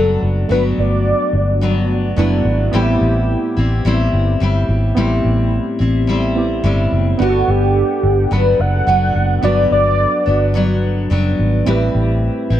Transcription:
Already playing: F#1 G2 F#3 A3 B3 D4 A4 F#5
0.22 F#1
0.48 G1 G2 F#3 A3 B3 D4 B4
0.54 D4 F#4
0.78 G1 D5
1.33 G1
1.61 G2 F#3 B3 D4
2.16 F#1 G2 F#3 A3 B3 D4 E4
2.45 G#1
2.71 A1 A2 G3 B3 C4 E4
2.76 G4
3.01 A1
3.57 A1 G3 C4 E4
3.85 A1 A2 G3 C4 E4
4.12 G1
4.40 G1 A2 G3 C4 E4
4.68 G#1
4.94 A1 A2 G3 B3 C4 E4
4.99 G4
5.24 A1
5.79 A1 G3 C4 E4
6.07 A2 G3 C4 E4
6.35 B3 C4 E4 G4
6.63 G1 A2 G3 C4 E4
6.92 F#1
7.18 G1 G2 B3 D4 F#4 F#5
7.22 B3 D4 G4
7.29 A4
7.48 G1 G4
8.03 G1
8.31 G1 G2 F#3 B3 D4 B4
8.59 F#1 F#5
8.87 F#1 G2 F#3 B3 D4
9.15 F#1
9.41 G1 G2 F#3 B3 D4 F#4 D5
9.47 B4
9.71 G1 D5
10.26 G1 F#3 B3 D4
10.54 G2 F#3 B3 D4
11.10 F#1 G2 F#3 B3 D4
11.39 G#1
11.65 A1 A2 G3 C4 E4 G4
11.70 B4
11.94 A1
12.50 A1 G3 C4 E4

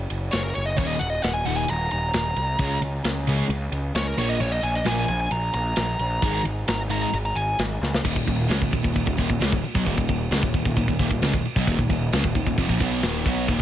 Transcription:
0.10 F#1, ride
0.32 F#1 C#5, snare, ride
0.43 A#4
0.55 F#1 C#5, ride
0.66 D#5
0.77 D#1 D#2 A#2 D#3 C#5, kick, crash
0.87 D#5
0.99 D#1 F#5, ride
1.10 D#5
1.22 D#1 F#5, snare, ride
1.33 G#5
1.45 D#1 D#2 A#2 D#3 F#5, ride
1.57 G#5
1.68 D#1 A#5, ride
1.91 D#1 A#5, ride
2.13 D#1, snare, ride
2.36 C2, ride
2.59 C#2 C#3 G#3 C#4, kick, ride
2.81 C#2, ride
3.04 C#2, snare, ride
3.27 C#3 G#3 C#4, ride
3.49 C#2, ride
3.72 C#2, ride
3.94 C#2 C#5, snare, ride
4.07 A#4
4.18 A#1 A#2 F3 A#3 C#5, ride
4.29 D#5
4.40 A#1 C#5, crash
4.52 D#5
4.63 A#1 G#5, ride
4.75 D#5
4.85 A#1 A#2 F3 A#3 G#5, snare, ride
4.99 G#5
5.08 A#1 G#5, ride
5.21 G#5
5.31 A#1 A#5, ride
5.54 A#1 A#5, ride
5.76 A#1, snare, ride
5.99 A#1, ride
6.22 G#1 G#2 D#3 G#3, kick, ride
6.45 G#1, ride
6.68 G#1 A#5, snare, ride
6.90 G#2 D#3 G#3 A#5, ride
7.02 A#5
7.13 G#1, ride
7.25 A#5
7.35 G#1 G#5, ride
7.59 G#1, snare, ride
7.81 C#2, snare
7.94 snare
8.04 D#1 D#2 A#2, kick, crash
8.16 D#1 D#2 A#2, kick
8.27 D#1 D#2 A#2, kick, crash
8.49 C#2 C#3 G#3, snare, crash
8.61 D#1 D#2 A#2, kick
8.72 D#1 D#2 A#2, kick, crash
8.83 D#1 D#2 A#2, kick
8.94 D#1 D#2 A#2, kick, crash
9.06 D#1 D#2 A#2, kick
9.18 D#1 D#2 A#2, kick, crash
9.30 D#1 D#2 A#2, kick
9.41 C#2 C#3 G#3, snare, crash
9.52 D#1 D#2 A#2, kick
9.64 muted picked electric bass stroke, muted distorted electric guitar stroke, crash
9.75 B1 B2 F#3, kick
9.86 D#1 D#2 A#2, kick, crash
9.97 D#1 D#2 A#2, kick
10.08 D#1 D#2 A#2, kick, crash
10.31 C#2 C#3 G#3, snare, crash
10.43 D#1 D#2 A#2, kick
10.54 D#1 D#2 A#2, kick, crash
10.65 D#1 D#2 A#2, kick
10.77 D#1 D#2 A#2, kick, crash
10.88 D#1 D#2 A#2, kick
10.99 D#1 D#2 A#2, kick, crash
11.11 D#1 D#2 A#2, kick
11.22 C#2 C#3 G#3, snare, crash
11.33 D#1 D#2 A#2, kick
11.44 muted picked electric bass stroke, muted distorted electric guitar stroke, crash
11.56 B1 B2 F#3, kick
11.67 D#1 D#2 A#2, kick, crash
11.79 D#1 D#2 A#2, kick
11.90 D#1 D#2 A#2, kick, crash
12.13 C#2 C#3 G#3, snare, crash
12.24 D#1 D#2 A#2, kick
12.35 D#1 D#2 A#2, kick, crash
12.47 D#1 D#2 A#2, kick
12.58 F1 F2 C3, kick, crash
12.69 A#1 A#2 F3, kick
12.80 B1 B2 F#3 B3, kick, crash
13.02 D#1 D#2 A#2 D#3, snare, crash
13.26 B1 B2 F#3 B3, kick, crash
13.48 D#1 D#2 A#2, kick, crash

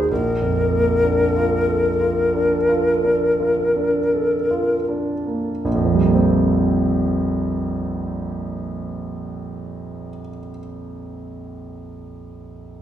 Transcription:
Already playing: D#2 A#3 D#4 F#4 A#4 C5
0.10 A#1 A#4
0.42 F2
0.73 A#3
1.04 D4
1.36 F4
1.68 A4
2.01 F4
2.34 D4
2.69 F4
3.04 D4
3.40 F4
3.76 D4
4.14 A4
4.51 F4
4.89 D4
5.27 A#3
5.65 A#1
5.75 F2
5.85 F3
5.95 G3
6.05 A#3
6.15 C4

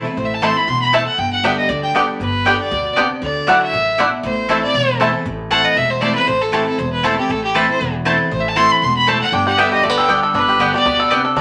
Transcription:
Already playing: E2
0.05 C4 E4
0.17 A1 A2 C5
0.25 E5
0.34 A5
0.41 E3 A3 C4 E4 C5 A5 C6
0.56 C4 E4 B5
0.68 E1 B2 C6
0.82 B5
0.93 A2 A3 E4 C5 A5
1.07 F#5
1.18 G1 G2 G5
1.33 F#5
1.43 D3 G3 B3 D4 G4 D5 E5 G5
1.58 D#5
1.69 D2 D3 D5
1.83 G5
1.94 D3 G3 B3 D4 G4 D5 G5
2.20 G1 G2 B4
2.45 D3 G3 B3 D4 G4 D5 G5
2.60 D5
2.71 D2 B2
2.96 C3 B3 D4 G4 D5 G5
3.22 D2 D3 D5
3.47 F#3 A3 D4 E4 F#4 D5 F#5
3.62 E5
3.73 A1 F#2
3.98 B2 A3 D4 E4 D5 F#5
4.23 A1 A2 C5
4.49 E3 A3 C4 E4 C5 A5
4.63 C4 E4 D5
4.74 E1 E2
5.00 E3 A3 C4 E4 C5 A5
5.25 A1 A2
5.51 E3 A3 C4 E4 C5 F#5 A5
5.65 D#5
5.76 E1 E2 E5
5.90 C5
6.01 E3 A3 C4 E4 C5 D5 A5
6.15 B4
6.27 A1 A2 C5
6.41 A4
6.52 E3 A3 C4 E4 G4 C5 A5
6.67 C4 E4 A4
6.78 E1 E2 C5
6.92 B4
7.03 E3 A3 C4 E4 A4 C5 A5
7.18 C4 E4 G4
7.29 A1 A2 A4
7.44 G4
7.54 E3 A3 C4 E4 B4 C5 A5
7.68 C4 E4 C5
7.80 E1 E2
8.05 E3 A3 C4 E4 C5 A5
8.31 A1 A2 C5
8.40 E5
8.48 A5
8.56 E3 A3 C4 E4 C5 A5 C6
8.71 B5
8.82 E1 B2 C6
8.96 B5
9.07 A2 A3 E4 C5 A5
9.21 F#5
9.32 G1 G2 D4 G5
9.47 G4 F#5
9.57 D3 G3 B3 G4 D5 E5 G5
9.72 G4 D#5
9.83 D2 D3 A3 D5
9.89 B3
9.97 A4 G5
10.08 D3 G3 B3 D4 G4 D5 G5
10.23 A4
10.34 G1 G2 D4 B4
10.49 G4
10.59 D3 G3 B3 G4 D5 G5
10.74 B3 G4 D5
10.85 D2 B2 B3
11.00 A4
11.10 C3 B3 D4 G4 D5 G5
11.25 A4
11.36 D2 D3 D4 D5

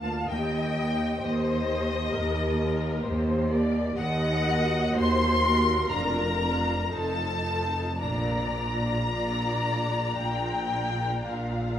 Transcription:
Already playing: D2 A#3 F4 F5 A5
0.27 D#2 A#3 G4 D#5 G5
0.76 A#3 G4
1.23 D#2 C5 D#5
1.69 A#3 G4
2.15 D#2 A#4
2.60 A#3 G4 A#4
3.06 D#2 C5
3.52 A#3 G4 D5
3.97 D#2 D#5 F#5
4.46 A#3 F#4
4.95 D#2 C5 C6
5.43 A#3 F#4 A#4
5.92 F1 F2 D4 F4 A#5
6.41 D4 F4
6.90 F1 F2 D#4 F4 A4 A5
7.44 D#4 F4
7.99 A#1 A#2 D4 F4 D5 A#5
8.54 D4 F4
9.09 A#1 A#2 D5
9.64 D4 F4
10.18 A#1 A#2 G5
10.73 D4 F4
11.25 A#1 A#2 F5

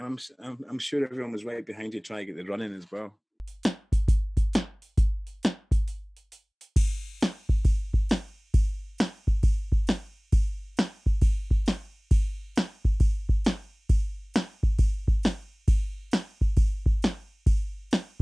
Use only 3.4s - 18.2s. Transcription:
3.47 open hi-hat
3.63 snare, open hi-hat
3.92 kick, open hi-hat
4.08 kick, open hi-hat
4.37 kick, open hi-hat
4.53 snare, open hi-hat
4.82 open hi-hat
4.97 kick, open hi-hat
5.27 open hi-hat
5.43 snare, open hi-hat
5.71 kick, open hi-hat
5.88 open hi-hat
6.17 open hi-hat
6.32 open hi-hat
6.61 open hi-hat
6.76 kick, crash
7.21 snare, crash
7.49 kick
7.65 kick, crash
7.94 kick
8.09 snare, crash
8.54 kick, crash
8.98 snare, crash
9.27 kick
9.43 kick, crash
9.72 kick
9.87 snare, crash
10.32 kick, crash
10.77 snare, crash
11.06 kick
11.21 kick, crash
11.51 kick
11.66 snare, crash
12.11 kick, crash
12.56 snare, crash
12.85 kick
13.00 kick, crash
13.29 kick
13.44 snare, crash
13.89 kick, crash
14.34 snare, crash
14.63 kick
14.78 kick, crash
15.08 kick
15.23 snare, crash
15.68 kick, crash
16.11 snare, crash
16.41 kick
16.57 kick, crash
16.86 kick
17.02 snare, crash
17.46 kick, crash
17.91 snare, crash

